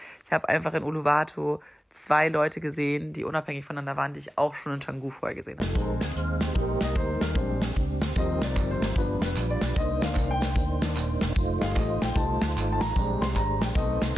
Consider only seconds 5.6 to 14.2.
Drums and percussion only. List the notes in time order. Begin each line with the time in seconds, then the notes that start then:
5.61 snare, closed hi-hat
5.75 kick, closed hi-hat
6.01 snare, closed hi-hat
6.16 closed hi-hat
6.41 snare, closed hi-hat
6.55 kick, closed hi-hat
6.81 snare, closed hi-hat
6.96 kick, closed hi-hat
7.21 snare, closed hi-hat
7.35 kick, closed hi-hat
7.62 snare, closed hi-hat
7.76 kick, closed hi-hat
8.02 snare, closed hi-hat
8.16 kick, closed hi-hat, tambourine
8.42 snare, closed hi-hat, tambourine
8.56 kick, clap, closed hi-hat, tambourine
8.82 snare, closed hi-hat, tambourine
8.96 kick, closed hi-hat, tambourine
9.22 snare, closed hi-hat, tambourine
9.36 clap, closed hi-hat, tambourine
9.61 snare, closed hi-hat, tambourine
9.76 kick, closed hi-hat, tambourine
10.01 snare, closed hi-hat, tambourine
10.15 kick, clap, closed hi-hat, tambourine
10.41 snare, closed hi-hat, tambourine
10.56 kick, closed hi-hat, tambourine
10.81 snare, closed hi-hat, tambourine
10.96 clap, closed hi-hat, tambourine
11.21 snare, closed hi-hat, tambourine
11.36 kick, closed hi-hat, tambourine
11.61 snare, closed hi-hat, tambourine
11.76 kick, clap, closed hi-hat, tambourine
12.01 snare, closed hi-hat, tambourine
12.16 kick, closed hi-hat, tambourine
12.42 snare, closed hi-hat, tambourine
12.56 clap, closed hi-hat, tambourine
12.81 snare, closed hi-hat, tambourine
12.96 kick, closed hi-hat, tambourine
13.22 snare, closed hi-hat, tambourine
13.36 kick, clap, closed hi-hat, tambourine
13.62 snare, closed hi-hat, tambourine
13.75 kick, closed hi-hat, tambourine
14.02 snare, closed hi-hat, tambourine